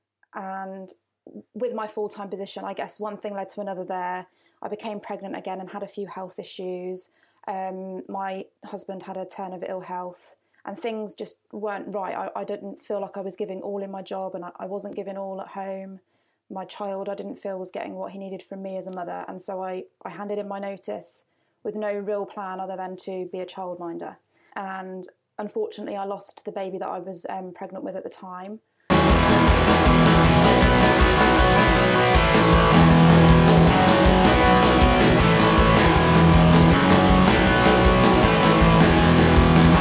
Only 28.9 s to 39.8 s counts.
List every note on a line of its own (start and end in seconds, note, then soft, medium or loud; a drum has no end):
28.91 29.03 D#2 medium
28.91 29.09 F#2 medium
28.91 29.10 C#3 medium
28.91 29.10 F#3 loud
28.91 snare loud
29.10 29.34 E1 medium
29.10 29.29 E2 loud
29.10 29.29 B2 loud
29.10 29.29 E3 loud
29.10 kick loud
29.10 ride medium
29.30 29.47 E2 medium
29.30 29.48 B2 medium
29.30 29.49 E3 loud
29.30 snare loud
29.47 29.60 E1 loud
29.47 29.66 E2 loud
29.47 29.67 B2 loud
29.47 29.68 E3 loud
29.47 kick loud
29.47 ride medium
29.67 29.80 E1 medium
29.67 29.84 E2 loud
29.67 29.86 B2 medium
29.67 29.86 E3 medium
29.67 snare loud
29.85 29.98 E1 loud
29.85 30.04 E2 medium
29.85 30.05 B2 medium
29.85 30.05 E3 loud
29.85 kick loud
29.85 ride medium
30.05 30.17 E2 loud
30.05 30.22 E2 medium
30.05 30.23 B2 loud
30.05 30.24 E3 loud
30.05 snare loud
30.15 kick loud
30.23 30.37 C#2 medium
30.23 30.42 E2 medium
30.23 30.40 B2 medium
30.23 30.42 E3 loud
30.23 kick loud
30.23 ride medium
30.41 30.55 B1 medium
30.41 30.60 B2 medium
30.41 30.61 F#3 loud
30.41 30.61 B3 loud
30.41 snare loud
30.61 30.87 B1 medium
30.61 30.79 B2 medium
30.61 30.81 F#3 loud
30.61 30.81 B3 loud
30.61 kick loud
30.61 ride medium
30.81 30.97 B2 medium
30.81 30.98 F#3 medium
30.81 30.98 B3 medium
30.81 snare loud
30.98 31.13 B1 loud
30.98 31.15 B2 loud
30.98 31.16 F#3 medium
30.98 31.17 B3 loud
30.98 kick loud
30.98 ride medium
31.17 31.31 B1 loud
31.17 31.35 B2 loud
31.17 31.36 F#3 loud
31.17 31.36 B3 loud
31.21 snare loud
31.36 31.51 B1 loud
31.36 31.55 B2 loud
31.36 31.55 F#3 loud
31.36 31.56 B3 loud
31.36 kick loud
31.36 ride medium
31.56 31.74 B2 loud
31.56 31.70 B2 loud
31.56 31.75 F#3 loud
31.56 31.76 B3 loud
31.56 snare loud
31.67 kick medium
31.76 31.93 B2 medium
31.76 31.94 F#3 medium
31.76 31.94 B3 medium
31.95 32.13 B2 medium
31.95 32.13 F#3 medium
31.95 32.14 B3 medium
32.14 32.29 A1 loud
32.14 32.70 A2 loud
32.14 32.71 E3 loud
32.14 32.72 A3 loud
32.14 kick loud
32.14 crash loud
32.14 crash medium
32.34 32.48 A1 medium
32.34 snare loud
32.52 32.67 A1 loud
32.52 kick loud
32.52 crash medium
32.71 32.86 E1 loud
32.71 33.66 E2 loud
32.71 33.67 B2 loud
32.71 33.67 E3 loud
32.71 snare loud
32.81 kick medium
32.90 33.05 E1 loud
32.90 kick loud
32.90 crash medium
33.09 33.23 E1 loud
33.09 snare loud
33.28 33.43 E1 medium
33.28 kick loud
33.28 crash medium
33.47 33.62 E1 medium
33.47 snare loud
33.57 kick loud
33.67 33.81 F#1 loud
33.67 34.23 F#2 loud
33.67 34.24 C#3 loud
33.67 34.24 F#3 loud
33.67 kick loud
33.67 crash medium
33.85 33.99 F#1 loud
33.85 snare loud
34.05 34.19 F#1 loud
34.05 kick loud
34.05 crash medium
34.24 34.38 B1 loud
34.24 35.18 B2 loud
34.24 35.19 F#3 loud
34.24 35.20 B3 loud
34.24 snare loud
34.34 kick medium
34.43 34.57 B1 loud
34.43 kick loud
34.43 crash medium
34.63 34.76 B1 loud
34.63 snare loud
34.81 34.96 B1 medium
34.81 kick loud
34.81 crash medium
35.00 35.14 A1 medium
35.00 snare loud
35.10 kick loud
35.18 35.34 A1 medium
35.18 35.74 A2 loud
35.18 35.75 E3 loud
35.18 35.76 A3 loud
35.18 kick loud
35.18 crash medium
35.39 35.52 A1 medium
35.39 snare loud
35.57 35.71 A1 loud
35.57 kick loud
35.57 crash medium
35.76 35.90 E1 loud
35.76 36.70 E2 medium
35.76 36.71 B2 loud
35.76 36.72 E3 loud
35.76 snare loud
35.86 kick medium
35.95 36.09 E1 medium
35.95 kick loud
35.95 crash medium
36.15 36.29 E1 medium
36.15 snare loud
36.33 36.47 E1 medium
36.33 kick loud
36.33 crash medium
36.53 36.67 F1 medium
36.53 snare loud
36.62 kick medium
36.70 36.85 F#1 medium
36.70 37.26 F#2 loud
36.70 37.26 C#3 loud
36.70 37.27 F#3 loud
36.70 kick loud
36.70 crash medium
36.90 37.05 F#1 medium
36.90 snare loud
37.08 37.23 F#1 loud
37.08 kick loud
37.08 crash medium
37.26 37.43 B1 medium
37.26 38.21 B2 loud
37.26 38.22 F#3 loud
37.26 38.22 B3 loud
37.26 snare loud
37.37 kick medium
37.47 37.61 B1 loud
37.47 kick medium
37.47 crash medium
37.66 37.80 B1 loud
37.66 snare loud
37.84 37.99 B1 medium
37.84 kick loud
37.84 crash medium
38.04 38.18 G#1 medium
38.04 snare loud
38.13 kick medium
38.22 38.37 A1 medium
38.22 38.78 A2 loud
38.22 38.79 E3 loud
38.22 38.80 A3 loud
38.22 kick loud
38.22 crash medium
38.43 38.56 A1 loud
38.43 snare loud
38.61 38.75 A1 medium
38.61 kick loud
38.61 crash medium
38.79 38.94 E1 medium
38.79 39.72 E2 loud
38.79 39.74 B2 loud
38.79 39.74 E3 loud
38.79 snare loud
38.89 kick medium
38.99 39.12 E1 medium
38.99 kick loud
38.99 crash medium
39.18 39.32 E1 loud
39.18 snare loud
39.36 39.50 E1 medium
39.36 kick loud
39.36 crash medium
39.56 39.70 E1 medium
39.56 snare loud
39.65 kick medium
39.73 39.81 F#1 loud
39.73 39.81 F#2 loud
39.73 39.81 C#3 loud
39.73 39.81 F#3 loud
39.73 kick loud
39.73 crash medium